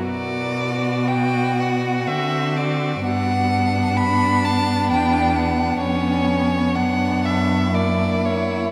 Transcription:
<<
  \new Staff \with { instrumentName = "Violin" } { \time 3/4 \key b \minor \tempo 4 = 62 d''4 g''8 fis''8 e''8 d''8 | fis''4 b''8 a''8 g''8 fis''8 | cis''4 fis''8 e''8 d''8 cis''8 | }
  \new Staff \with { instrumentName = "Violin" } { \time 3/4 \key b \minor fis'2. | d'2. | cis'4 d'4 e'4 | }
  \new Staff \with { instrumentName = "Viola" } { \time 3/4 \key b \minor b2 c'4 | b2.~ | b2 ais4 | }
  \new Staff \with { instrumentName = "Cello" } { \clef bass \time 3/4 \key b \minor b,2 d4 | g,2 e,4 | eis,4 fis,2 | }
>>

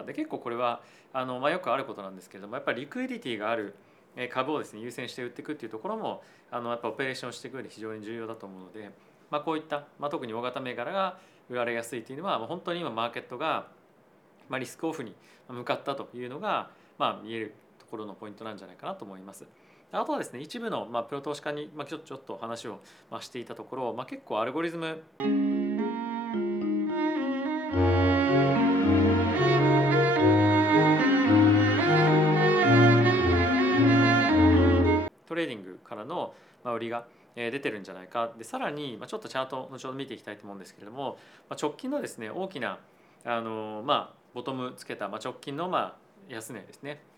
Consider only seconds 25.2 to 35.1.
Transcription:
<<
  \new Staff \with { instrumentName = "Marimba" } { \time 9/8 \key ges \lydian \tempo 4. = 73 des'8 f'8 aes'4 f'8 ees'8 f'8 c'4 | f'4 ges'8 des'8 ees'4 f'8 ges'8 bes'8 | ges'4 aes'8 des'8 ees'4 f'8 ges'8 bes'8 | des'4 f'8 c'8 des'4 ees'8 f'8 aes'8 | }
  \new Staff \with { instrumentName = "Cello" } { \time 9/8 \key ges \lydian aes4 bes4 aes4 ees'8 des'8 ees'8 | des'4. bes8 aes8 bes8 ges'8 ees'8 f'8 | ees'4. c'8 bes8 c'8 f'8 ees'8 ges'8 | f'8. ges'8 f'8 ges'8 f'8. ees'8 des'8 ees'8 | }
  \new Staff \with { instrumentName = "String section" } { \time 9/8 \key ges \lydian << { r1 r8 | <f' bes'>1~ <f' bes'>8 | <c' ges'>1~ <c' ges'>8 | <bes des'>1~ <bes des'>8 | } \\ { r1 r8 | ges1~ ges8 | aes1~ aes8~ | aes1~ aes8 | } >> }
  \new Staff \with { instrumentName = "Bass clarinet" } { \clef bass \time 9/8 \key ges \lydian r1 r8 | ges,4 des8 r8 ges,4 des4. | aes,4 ees8 r8 aes,4 ees4. | bes,4 f,8 r8 bes,4 f,4. | }
>>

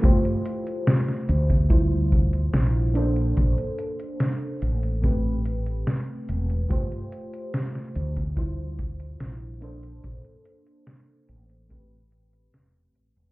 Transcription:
<<
  \new Staff \with { instrumentName = "FM electric piano" } { \time 4/4 \key g \dorian \tempo 4 = 72 <a f' g' c''>2 <g e' f' c''>4. <bes d' a' c''>8~ | <bes d' a' c''>2 <a c' g' b'>2 | <a f' g' c''>2 <g e' f' c''>4. <bes d' a' c''>8~ | <bes d' a' c''>2 <a c' g' b'>2 | }
  \new Staff \with { instrumentName = "Fretless electric bass" } { \clef bass \time 4/4 \key g \dorian g,,16 r4 r16 d,4. bes,,4 | bes,,16 r4 r16 a,,4. r8 e,,8 | g,,16 r4 r16 d,4. bes,,4 | bes,,16 r4 r16 a,,4. e,,8 a,,16 e,,16 | }
  \new DrumStaff \with { instrumentName = "Drums" } \drummode { \time 4/4 <hh bd>16 hh16 hh16 hh16 <hh sn>16 sn16 hh16 <hh bd>16 <hh bd>8 <hh bd>16 hh16 <hh sn>8 hh16 hh16 | <hh bd>16 hh16 hh16 hh16 <hh sn>8 hh16 hh16 <hh bd>8 hh16 hh16 <hh sn>8 hh16 hh16 | <hh bd>16 hh16 hh16 hh16 <hh sn>16 sn16 hh16 <hh bd>16 <hh bd>8 <hh bd>16 hh16 <hh sn>8 hh16 hh16 | <hh bd>16 hh16 hh16 hh16 <hh sn>8 hh16 hh16 <hh bd>8 hh16 hh16 <hh sn>8 hh16 hh16 | }
>>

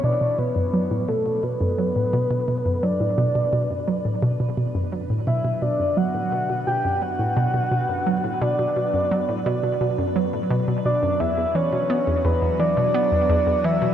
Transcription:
<<
  \new Staff \with { instrumentName = "Soft synth lead" } { \time 4/4 \key b \minor \tempo 4 = 86 d''8 b'4 a'8 b'2 | d''2 r4. e''8 | d''8 fis''4 g''8 fis''2 | d''2 r4. d''8 |
e''8 cis''4 b'8 d''4. e''8 | }
  \new Staff \with { instrumentName = "Ambient pad" } { \time 4/4 \key b \minor << { <fis b'>1~ | <fis b'>1~ | <fis b'>1~ | <fis b'>1~ |
<fis b'>1 | } \\ { <d b d'>1~ | <d b d'>1~ | <d b d'>1~ | <d b d'>1 |
<e b fis'>1 | } >> }
  \new Staff \with { instrumentName = "Synth arpeggio sound" } { \clef bass \time 4/4 \key b \minor b,16 b,16 b,16 fis,16 fis16 a,16 b,16 b,16 b,16 fis,16 fis16 a,16 b,16 b,16 b,16 fis,16 | fis16 a,16 b,16 b,16 b,16 fis,16 fis16 a,16 b,16 b,16 b,16 fis,16 fis16 a,16 b,16 b,16 | b,16 fis,16 fis16 a,16 b,16 b,16 b,16 fis,16 fis16 a,16 b,16 b,16 b,16 fis,16 fis16 a,16 | b,16 b,16 b,16 fis,16 fis16 a,16 b,16 b,16 b,16 fis,16 fis16 a,16 b,16 b,16 b,16 fis,16 |
e,16 e,16 e16 b,16 b16 e,16 e,16 e,16 e16 b,16 b16 e,16 e,16 e,16 e16 b,16 | }
>>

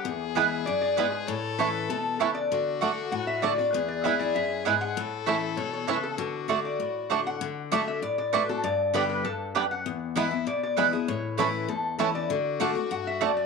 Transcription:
<<
  \new Staff \with { instrumentName = "Resonator guitar played with a steel bar" } { \time 4/4 \key d \major \tempo 4 = 196 fis''4 e''4 d''8 d''8 b'8 gis'8 | cis''4 b'4 a'4 b'8 d''8~ | d''8 r8 fis''4 fis''8 e''8 d''8 d''8 | b'8 d''8 e''8 d''8 e''4. fis''8~ |
fis''8 r8 e''4 cis''8 cis''8 b'8 a'8 | a'4. d''2 fis''8~ | fis''4 e''8 e''8 d''8 d''8 b'8 a'8 | d''4 b'8 b'8 a'4 b'8 fis''8~ |
fis''4 e''4 d''8 d''8 b'8 gis'8 | cis''4 b'4 a'4 b'8 d''8~ | d''8 r8 fis''4 fis''8 e''8 d''8 d''8 | }
  \new Staff \with { instrumentName = "Mandolin" } { \time 4/4 \key d \major r4 <b e' b' gis''>8 r4. <b e' b' gis''>8 r8 | r4 <a e' cis'' a''>8 r4. <a e' cis'' a''>8 r8 | r4 <a fis' d'' a''>8 r4. <a fis' d'' a''>8 r8 | r4 <b e' b' gis''>8 r4. <b e' b' gis''>8 r8 |
r4 <a e' cis'' a''>8 r4. <a e' cis'' a''>8 r8 | r4 <a fis' d'' a''>8 r4. <a fis' d'' a''>8 r8 | r4 <a fis' d'' a''>8 r4. <a fis' d'' a''>8 r8 | r4 <b g' d'' g''>8 r4. <b g' d'' g''>8 r8 |
r4 <b e' b' gis''>8 r4. <b e' b' gis''>8 r8 | r4 <a e' cis'' a''>8 r4. <a e' cis'' a''>8 r8 | r4 <a fis' d'' a''>8 r4. <a fis' d'' a''>8 r8 | }
  \new Staff \with { instrumentName = "Fiddle" } { \time 4/4 \key d \major gis'1 | a'2.~ a'8 r8 | fis'1 | gis'1 |
a'1 | fis'2.~ fis'8 r8 | r1 | r1 |
r1 | r1 | fis'1 | }
  \new Staff \with { instrumentName = "Five-string banjo" } { \time 4/4 \key d \major r4 <gis b e'>8 r4. <gis b e'>8 r8 | r4 <a cis' e'>8 r4. <a cis' e'>8 r8 | r4 <a d'>8 r4. <a d'>8 r8 | r4 <gis b e'>8 r4. <gis b e'>8 r8 |
r4 <a cis' e'>8 r4. <a cis' e'>8 r8 | r4 <a d'>8 r4. <a d'>8 r8 | r4 <a d'>8 r4. <a d'>8 r8 | r4 <g b d'>8 r4. <g b d'>8 r8 |
r4 <gis b e'>8 r4. <gis b e'>8 r8 | r4 <a cis' e'>8 r4. <a cis' e'>8 r8 | r4 <a d'>8 r4. <a d'>8 r8 | }
  \new Staff \with { instrumentName = "Steel-string acoustic guitar" } { \time 4/4 \key d \major << { r4 <e gis b e'>4 r2 | r4 <e a cis' e'>4 r2 | r4 <d a d' fis'>4 r4 <d a d' fis'>8 <d' fis'>8 | r4 <e gis b e'>8 <b e'>8 r2 |
r4 <e a cis' e'>4 r2 | r4 <d a d' fis'>4 r4 <d a d' fis'>4 | r4 <d a d' fis'>4 r4 <d a d' fis'>8 <d' fis'>8 | r4 <d g b g'>4 r2 |
r4 <e gis b e'>8 <b e'>8 r4 <e gis b e'>8 <b e'>8 | r4 <e a cis' e'>4 r4 <e a cis' e'>4 | r4 <d a d' fis'>8 <d' fis'>8 r2 | } \\ { e,2 fis,4 gis,4 | a,2 b,4 cis4 | d2 a,2 | e,2 fis,4 gis,4 |
a,2 b,4 cis4 | d2 a,2 | d2 a,2 | g,2 g,4 fis,4 |
e,2 b,2 | a,2 e,2 | d2 g,4 fis,4 | } >> }
>>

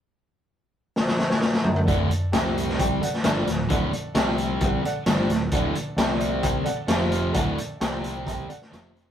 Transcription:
<<
  \new Staff \with { instrumentName = "Upright piano" } { \time 4/4 \key c \lydian \tempo 4 = 131 r1 | <a' d'' fis''>4 <g' c'' g''>4 <g' c'' g''>8 <a' d'' fis''>4 r8 | <a' d'' fis''>4 <g' c'' g''>4 <g' c'' fis''>8 <a' d'' fis''>4 r8 | <a' d'' fis''>4 <g' c'' g''>4 <g' c'' g''>8 <a' d'' fis''>8 <f' c'' f''>4 |
<a' d'' fis''>4 <g' c'' g''>4 <g' c'' g''>8 <a' d'' fis''>8 <f' c'' f''>4 | }
  \new Staff \with { instrumentName = "Distorted electric guitar" } { \clef bass \time 4/4 \key c \lydian r1 | <d, a, d>8 r8 <c g c'>4. r8 <g, d g>8 <d, a,>8 | <d, a, d>8 r8 <c g c'>4. r8 <g, d g>8 <d, a,>8 | <d, a, d>8 r8 <c g c'>4. r8 <f, c f>4 |
<d, a, d>8 r8 <c g c'>4. r8 <f, c f>4 | }
  \new Staff \with { instrumentName = "Picked electric bass" } { \clef bass \time 4/4 \key c \lydian r1 | d,,8 r8 c,4. r8 g,,8 d,,8 | d,,8 r8 c,4. r8 g,,8 d,,8 | d,,8 r8 c,4. r8 f,,4 |
d,,8 r8 c,4. r8 f,,4 | }
  \new DrumStaff \with { instrumentName = "Drums" } \drummode { \time 4/4 r4 r4 sn16 sn16 sn16 sn16 sn16 sn16 toml16 toml16 | <hh bd>8 hh8 <hh sn>8 hh16 sn16 <hh bd>8 hh16 sn16 <hh sn>8 <hh sn>8 | <hh bd>8 hh8 <hh sn>8 hh8 <hh bd>8 hh8 <hh sn>8 <hh sn>8 | <hh bd>8 hh8 <hh sn>8 hh8 <hh bd>8 hh8 <hh sn>8 hh8 |
<hh bd>8 hh8 <hh sn>8 hh8 <hh bd>8 hh16 sn16 <hh sn>8 <hh sn>8 | }
>>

